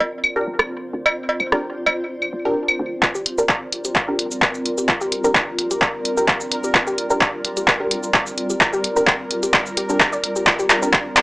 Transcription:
Already playing: C4 F4 C5 D5
0.00 G1, cowbell
0.24 claves
0.36 D4 G4 A#4
0.47 G1
0.59 cross-stick, claves
0.93 D2
1.06 cowbell, claves
1.29 cowbell
1.40 G1, claves
1.52 D4 G4 A#4, cross-stick
1.86 G1, cowbell, claves
2.22 claves
2.33 G1
2.45 D4 G4 A#4
2.68 claves
2.79 D2
3.03 G3 F4 A#4, kick, clap
3.15 G4, shaker
3.26 closed hi-hat
3.34 D4 G4 A#4, shaker
3.49 kick, clap
3.72 closed hi-hat
3.85 G4, closed hi-hat, shaker
3.96 kick, clap
4.08 D4 G4 A#4
4.19 closed hi-hat
4.31 shaker
4.42 kick, clap
4.54 shaker
4.66 closed hi-hat
4.78 G4, shaker
4.89 F4, kick, clap
5.01 G4, shaker
5.12 closed hi-hat
5.24 D4 G4 A#4, shaker
5.35 kick, clap
5.59 closed hi-hat
5.71 G4, closed hi-hat, shaker
5.82 kick, clap
6.05 closed hi-hat
6.17 D4 G4 A#4, shaker
6.28 kick, clap
6.41 shaker
6.52 closed hi-hat
6.64 G4, shaker
6.75 F4, kick, clap
6.87 G4, shaker
6.98 closed hi-hat
7.10 D4 G4 A#4, shaker
7.21 kick, clap
7.45 closed hi-hat
7.57 G4, closed hi-hat, shaker
7.68 kick, clap
7.80 D4 G4 A#4
7.91 closed hi-hat
8.03 shaker
8.14 kick, clap
8.27 shaker
8.38 closed hi-hat
8.50 G4, shaker
8.61 F4, kick, clap
8.73 G4, shaker
8.84 closed hi-hat
8.96 D4 G4 A#4, shaker
9.07 kick, clap
9.31 closed hi-hat
9.43 G4, closed hi-hat, shaker
9.54 kick, clap
9.66 shaker
9.77 G4, closed hi-hat
9.89 D4 G4 A#4, shaker
10.00 kick, clap
10.13 D5, shaker
10.24 closed hi-hat
10.36 G4, shaker
10.47 F4, kick, clap
10.59 G4, shaker
10.70 clap, closed hi-hat
10.82 D4 G4 A#4, shaker
10.93 kick, clap
11.17 clap, closed hi-hat

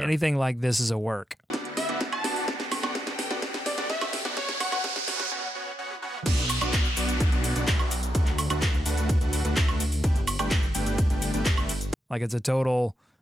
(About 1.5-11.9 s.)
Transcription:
Already playing: D2 D3 E4 B4 F#5, riser
1.53 B3 D4 F#4 D5 F#5, kick, snare, closed hi-hat
1.65 closed hi-hat
1.77 E5, snare, open hi-hat
1.89 B3 D4 F#4 D5 F#5, closed hi-hat
2.01 kick, snare, closed hi-hat
2.12 A5, closed hi-hat, high woodblock
2.24 B3 D4 F#4 D5 F#5, snare, open hi-hat
2.36 open hi-hat
2.48 G2 B3 D4 F#4 A4 D5 F#5 G5, kick, snare, closed hi-hat
2.60 snare, closed hi-hat
2.72 snare, open hi-hat, high woodblock
2.83 B3 D4 F#4 D5 F#5, snare, closed hi-hat, high woodblock
2.95 B3 D4 F#4 D5 F#5, kick, snare, closed hi-hat
3.07 snare, closed hi-hat
3.19 snare, open hi-hat
3.31 B3 D4 F#4 D5 F#5, snare, closed hi-hat
3.42 B3 D4 F#4 D5 F#5, kick, snare, closed hi-hat
3.54 snare, closed hi-hat
3.66 D5, snare, open hi-hat
3.78 B3 D4 F#4 D5 F#5, snare, closed hi-hat
3.90 B3 D4 F#4 D5 E5 F#5, kick, snare, closed hi-hat
4.01 snare, closed hi-hat, high woodblock
4.13 snare, open hi-hat
4.25 B3 D4 F#4 D5 F#5, snare, closed hi-hat
4.37 F#2 E3 B3 C#4 F#4 C#5 F#5, kick, snare, closed hi-hat
4.49 snare, closed hi-hat
4.60 B3 C#4 F#4 C#5 F#5, snare, open hi-hat, high woodblock
4.72 F#5, snare, closed hi-hat, high woodblock
4.84 B3 C#4 F#4 C#5 F#5, kick, snare, closed hi-hat
4.96 snare, closed hi-hat
5.08 B3 C#4 F#4 C#5 F#5, snare, open hi-hat
5.20 snare, closed hi-hat
5.31 B3 C#4 F#4 C#5 F#5
5.55 B3 C#4 F#4 C#5 F#5
5.79 B3 C#4 F#4 C#5 F#5
5.90 high tom
6.02 B3 C#4 F#4 C#5 F#5, mid tom
6.14 mid tom
6.26 B1 B3 D4 F#4 D5 F#5, kick, closed hi-hat, ride, crash, downlifter, shaker
6.38 closed hi-hat, shaker
6.49 open hi-hat, high woodblock, shaker
6.61 B1 B3 D4 F#4 D5 F#5, closed hi-hat, high woodblock, shaker
6.73 kick, clap, closed hi-hat, ride, shaker
6.85 shaker
6.97 B1 B3 D4 F#4 D5 F#5, open hi-hat, shaker
7.09 closed hi-hat, shaker
7.20 kick, closed hi-hat, ride, shaker
7.32 B1 B3 D4 F#4 D5 F#5, closed hi-hat, shaker
7.44 open hi-hat, shaker
7.56 B1 B3 D4 F#4 D5 F#5, closed hi-hat, shaker
7.68 B1 B3 D4 F#4 D5 E5, kick, clap, closed hi-hat, ride, shaker
7.79 high woodblock, shaker
7.91 open hi-hat, shaker
8.03 closed hi-hat, shaker
8.15 D2 A3 D4 F#4 B4 F#5, kick, closed hi-hat, ride, shaker
8.27 clap, closed hi-hat, shaker
8.38 open hi-hat, high woodblock, shaker
8.50 D2 A3 D4 F#4 B4 F#5, closed hi-hat, high woodblock, shaker
8.62 kick, clap, closed hi-hat, ride, shaker
8.74 shaker
8.86 D2 A3 D4 F#4 B4 F#5, open hi-hat, shaker
8.97 closed hi-hat, shaker
9.09 kick, closed hi-hat, ride, shaker
9.21 D2 A3 D4 F#4 B4 F#5, closed hi-hat, shaker
9.33 open hi-hat, shaker
9.45 D2 A3 D4 F#4 B4 F#5, closed hi-hat, shaker
9.57 D2 A3 D4 F#4 B4 E5, kick, clap, closed hi-hat, ride, shaker
9.68 high woodblock, shaker
9.80 open hi-hat, shaker
9.92 open hi-hat, shaker
10.04 G1 A3 D4 G4 B4 G5, kick, closed hi-hat, ride, shaker
10.16 closed hi-hat, shaker
10.27 open hi-hat, high woodblock, shaker
10.39 G1 A3 D4 G4 B4 G5, closed hi-hat, high woodblock, shaker
10.51 kick, clap, closed hi-hat, ride, shaker
10.63 shaker
10.75 G1 A3 D4 G4 B4 G5, open hi-hat, shaker
10.86 closed hi-hat, shaker
10.98 kick, closed hi-hat, ride, shaker
11.10 G1 A3 D4 G4 B4 G5, closed hi-hat, shaker
11.22 open hi-hat, shaker
11.34 G1 A3 D4 G4 B4 G5, closed hi-hat, shaker
11.46 G1 A3 D4 G4 B4 E5, kick, clap, closed hi-hat, ride, shaker
11.57 high woodblock, shaker
11.69 open hi-hat, shaker
11.81 closed hi-hat, shaker

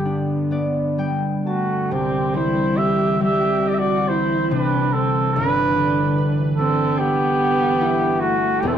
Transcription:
Already playing: G2 D3 G3 B3 G4
0.05 D4
0.51 B3 D5
0.98 G3 G5
1.47 A3 F#4 A5
1.91 C2 C3 D3 E3 C4 G4
2.34 G3 E4 C5
2.77 E4 G4 E5
3.21 G3 G4 E5
3.65 G4 D5
3.74 G4 E5
3.79 F#4 D5
4.08 E4 C5
4.49 C3 D4 B4
4.93 C4 A4
5.33 G1 G2 D4 B4
5.76 D3
6.18 B4
6.56 C4 D4 A4
6.98 B3 G4
7.81 E4
8.20 A3 F#4
8.60 E1 E2 E3 G3 G4
8.65 B3 A4
8.72 C4

